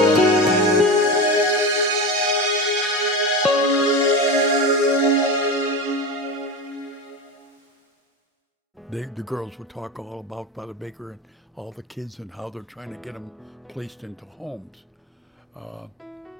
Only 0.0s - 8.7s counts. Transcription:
0, 0, Header, 1, 4, 480
1, 0, Start_track
1, 0, Key_signature, -5, "major"
1, 0, Tempo, 500000
1, 8388, End_track
2, 0, Start_track
2, 0, Title_t, "String machine"
2, 0, Program_c, 0, 50
2, 0, Note_on_c, 0, 68, 84
2, 0, Note_on_c, 0, 75, 73
2, 0, Note_on_c, 0, 78, 74
2, 0, Note_on_c, 0, 80, 97
2, 3263, Note_off_c, 0, 80, 0
2, 3264, Note_off_c, 0, 68, 0
2, 3264, Note_off_c, 0, 78, 0
2, 3265, Note_off_c, 0, 75, 0
2, 3295, Note_on_c, 0, 77, 98
2, 3298, Note_on_c, 0, 61, 82
2, 3299, Note_on_c, 0, 75, 78
2, 3300, Note_on_c, 0, 68, 81
2, 6736, Note_off_c, 0, 77, 0
2, 6737, Note_off_c, 0, 61, 0
2, 6737, Note_off_c, 0, 75, 0
2, 6738, Note_off_c, 0, 68, 0
2, 8388, End_track
3, 0, Start_track
3, 0, Title_t, "Clean electric guitar"
3, 0, Program_c, 1, 27
3, 0, Note_on_c, 1, 70, 103
3, 134, Note_off_c, 1, 70, 0
3, 170, Note_on_c, 1, 66, 91
3, 764, Note_off_c, 1, 66, 0
3, 768, Note_on_c, 1, 68, 87
3, 2603, Note_off_c, 1, 68, 0
3, 3315, Note_on_c, 1, 73, 85
3, 7417, Note_off_c, 1, 73, 0
3, 8388, End_track
4, 0, Start_track
4, 0, Title_t, "Twelve-string acoustic guitar"
4, 0, Program_c, 2, 25
4, 0, Note_on_c, 2, 44, 81
4, 0, Note_on_c, 2, 54, 63
4, 0, Note_on_c, 2, 61, 62
4, 0, Note_on_c, 2, 63, 61
4, 142, Note_off_c, 2, 61, 0
4, 145, Note_on_c, 2, 61, 69
4, 437, Note_off_c, 2, 54, 0
4, 448, Note_on_c, 2, 54, 65
4, 746, Note_off_c, 2, 44, 0
4, 807, Note_off_c, 2, 54, 0
4, 1287, Note_off_c, 2, 61, 0
4, 1287, Note_off_c, 2, 63, 0
4, 8388, End_track
0, 0, End_of_file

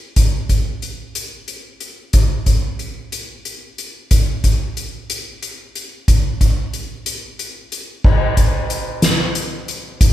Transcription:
0, 0, Header, 1, 2, 480
1, 0, Start_track
1, 0, Tempo, 656455
1, 119, Time_signature, 6, 3, 24, 8
1, 7402, End_track
2, 0, Start_track
2, 0, Title_t, "Drums"
2, 119, Note_on_c, 9, 42, 45
2, 121, Note_on_c, 9, 36, 56
2, 192, Note_off_c, 9, 42, 0
2, 194, Note_off_c, 9, 36, 0
2, 361, Note_on_c, 9, 36, 43
2, 361, Note_on_c, 9, 42, 35
2, 434, Note_off_c, 9, 36, 0
2, 434, Note_off_c, 9, 42, 0
2, 602, Note_on_c, 9, 42, 30
2, 675, Note_off_c, 9, 42, 0
2, 842, Note_on_c, 9, 42, 43
2, 915, Note_off_c, 9, 42, 0
2, 1080, Note_on_c, 9, 42, 34
2, 1154, Note_off_c, 9, 42, 0
2, 1319, Note_on_c, 9, 42, 31
2, 1392, Note_off_c, 9, 42, 0
2, 1559, Note_on_c, 9, 42, 44
2, 1562, Note_on_c, 9, 36, 62
2, 1632, Note_off_c, 9, 42, 0
2, 1635, Note_off_c, 9, 36, 0
2, 1801, Note_on_c, 9, 42, 35
2, 1802, Note_on_c, 9, 36, 46
2, 1874, Note_off_c, 9, 42, 0
2, 1875, Note_off_c, 9, 36, 0
2, 2042, Note_on_c, 9, 42, 27
2, 2115, Note_off_c, 9, 42, 0
2, 2284, Note_on_c, 9, 42, 41
2, 2357, Note_off_c, 9, 42, 0
2, 2524, Note_on_c, 9, 42, 33
2, 2598, Note_off_c, 9, 42, 0
2, 2766, Note_on_c, 9, 42, 32
2, 2839, Note_off_c, 9, 42, 0
2, 3004, Note_on_c, 9, 42, 49
2, 3005, Note_on_c, 9, 36, 59
2, 3077, Note_off_c, 9, 42, 0
2, 3079, Note_off_c, 9, 36, 0
2, 3246, Note_on_c, 9, 36, 46
2, 3246, Note_on_c, 9, 42, 40
2, 3319, Note_off_c, 9, 36, 0
2, 3319, Note_off_c, 9, 42, 0
2, 3487, Note_on_c, 9, 42, 33
2, 3560, Note_off_c, 9, 42, 0
2, 3727, Note_on_c, 9, 42, 46
2, 3800, Note_off_c, 9, 42, 0
2, 3967, Note_on_c, 9, 42, 39
2, 4040, Note_off_c, 9, 42, 0
2, 4208, Note_on_c, 9, 42, 35
2, 4281, Note_off_c, 9, 42, 0
2, 4446, Note_on_c, 9, 36, 62
2, 4447, Note_on_c, 9, 42, 48
2, 4519, Note_off_c, 9, 36, 0
2, 4520, Note_off_c, 9, 42, 0
2, 4686, Note_on_c, 9, 36, 50
2, 4687, Note_on_c, 9, 42, 41
2, 4759, Note_off_c, 9, 36, 0
2, 4760, Note_off_c, 9, 42, 0
2, 4924, Note_on_c, 9, 42, 32
2, 4998, Note_off_c, 9, 42, 0
2, 5163, Note_on_c, 9, 42, 48
2, 5236, Note_off_c, 9, 42, 0
2, 5405, Note_on_c, 9, 42, 35
2, 5479, Note_off_c, 9, 42, 0
2, 5645, Note_on_c, 9, 42, 36
2, 5718, Note_off_c, 9, 42, 0
2, 5882, Note_on_c, 9, 36, 78
2, 5882, Note_on_c, 9, 49, 68
2, 5955, Note_off_c, 9, 36, 0
2, 5955, Note_off_c, 9, 49, 0
2, 6121, Note_on_c, 9, 42, 46
2, 6122, Note_on_c, 9, 36, 57
2, 6194, Note_off_c, 9, 42, 0
2, 6195, Note_off_c, 9, 36, 0
2, 6362, Note_on_c, 9, 42, 39
2, 6435, Note_off_c, 9, 42, 0
2, 6598, Note_on_c, 9, 38, 75
2, 6598, Note_on_c, 9, 42, 56
2, 6671, Note_off_c, 9, 38, 0
2, 6671, Note_off_c, 9, 42, 0
2, 6838, Note_on_c, 9, 42, 47
2, 6911, Note_off_c, 9, 42, 0
2, 7080, Note_on_c, 9, 42, 44
2, 7153, Note_off_c, 9, 42, 0
2, 7318, Note_on_c, 9, 36, 82
2, 7318, Note_on_c, 9, 42, 64
2, 7391, Note_off_c, 9, 36, 0
2, 7391, Note_off_c, 9, 42, 0
2, 7402, End_track
0, 0, End_of_file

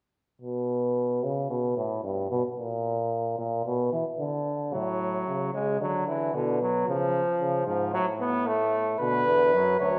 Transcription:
0, 0, Header, 1, 4, 480
1, 0, Start_track
1, 0, Key_signature, 2, "minor"
1, 0, Tempo, 539084
1, 377, Time_signature, 4, 2, 24, 8
1, 5172, Tempo, 532387
1, 8938, End_track
2, 0, Start_track
2, 0, Title_t, "Flugelhorn"
2, 0, Program_c, 0, 56
2, 8049, Note_on_c, 0, 71, 102
2, 8732, Note_off_c, 0, 71, 0
2, 8767, Note_on_c, 0, 73, 79
2, 8938, Note_off_c, 0, 73, 0
2, 8938, End_track
3, 0, Start_track
3, 0, Title_t, "Trombone"
3, 0, Program_c, 1, 57
3, 4212, Note_on_c, 1, 54, 77
3, 4895, Note_off_c, 1, 54, 0
3, 4935, Note_on_c, 1, 56, 73
3, 5168, Note_off_c, 1, 56, 0
3, 5175, Note_on_c, 1, 54, 76
3, 5407, Note_off_c, 1, 54, 0
3, 5413, Note_on_c, 1, 52, 72
3, 5654, Note_on_c, 1, 50, 67
3, 5668, Note_off_c, 1, 52, 0
3, 5896, Note_off_c, 1, 50, 0
3, 5901, Note_on_c, 1, 54, 70
3, 6135, Note_off_c, 1, 54, 0
3, 6144, Note_on_c, 1, 53, 77
3, 6842, Note_off_c, 1, 53, 0
3, 6854, Note_on_c, 1, 53, 66
3, 7087, Note_off_c, 1, 53, 0
3, 7091, Note_on_c, 1, 54, 88
3, 7199, Note_off_c, 1, 54, 0
3, 7330, Note_on_c, 1, 59, 84
3, 7571, Note_on_c, 1, 57, 90
3, 7584, Note_off_c, 1, 59, 0
3, 8043, Note_off_c, 1, 57, 0
3, 8048, Note_on_c, 1, 50, 66
3, 8537, Note_on_c, 1, 54, 65
3, 8551, Note_off_c, 1, 50, 0
3, 8768, Note_off_c, 1, 54, 0
3, 8773, Note_on_c, 1, 54, 64
3, 8938, Note_off_c, 1, 54, 0
3, 8938, End_track
4, 0, Start_track
4, 0, Title_t, "Euphonium"
4, 0, Program_c, 2, 58
4, 372, Note_on_c, 2, 47, 76
4, 1100, Note_on_c, 2, 49, 70
4, 1113, Note_off_c, 2, 47, 0
4, 1332, Note_off_c, 2, 49, 0
4, 1338, Note_on_c, 2, 47, 69
4, 1570, Note_off_c, 2, 47, 0
4, 1575, Note_on_c, 2, 45, 66
4, 1807, Note_off_c, 2, 45, 0
4, 1812, Note_on_c, 2, 43, 68
4, 2051, Note_off_c, 2, 43, 0
4, 2055, Note_on_c, 2, 47, 75
4, 2164, Note_off_c, 2, 47, 0
4, 2300, Note_on_c, 2, 46, 76
4, 3004, Note_off_c, 2, 46, 0
4, 3014, Note_on_c, 2, 46, 75
4, 3249, Note_off_c, 2, 46, 0
4, 3254, Note_on_c, 2, 47, 75
4, 3490, Note_off_c, 2, 47, 0
4, 3495, Note_on_c, 2, 52, 67
4, 3604, Note_off_c, 2, 52, 0
4, 3734, Note_on_c, 2, 50, 78
4, 4215, Note_on_c, 2, 45, 66
4, 4228, Note_off_c, 2, 50, 0
4, 4689, Note_off_c, 2, 45, 0
4, 4695, Note_on_c, 2, 49, 58
4, 4922, Note_off_c, 2, 49, 0
4, 4928, Note_on_c, 2, 49, 61
4, 5162, Note_off_c, 2, 49, 0
4, 5167, Note_on_c, 2, 50, 66
4, 5643, Note_off_c, 2, 50, 0
4, 5652, Note_on_c, 2, 47, 66
4, 6127, Note_off_c, 2, 47, 0
4, 6134, Note_on_c, 2, 49, 64
4, 6440, Note_off_c, 2, 49, 0
4, 6613, Note_on_c, 2, 49, 64
4, 6835, Note_off_c, 2, 49, 0
4, 6848, Note_on_c, 2, 44, 69
4, 7088, Note_on_c, 2, 45, 63
4, 7101, Note_off_c, 2, 44, 0
4, 8040, Note_off_c, 2, 45, 0
4, 8046, Note_on_c, 2, 47, 75
4, 8283, Note_off_c, 2, 47, 0
4, 8290, Note_on_c, 2, 40, 65
4, 8533, Note_on_c, 2, 42, 71
4, 8546, Note_off_c, 2, 40, 0
4, 8763, Note_off_c, 2, 42, 0
4, 8769, Note_on_c, 2, 38, 74
4, 8938, Note_off_c, 2, 38, 0
4, 8938, End_track
0, 0, End_of_file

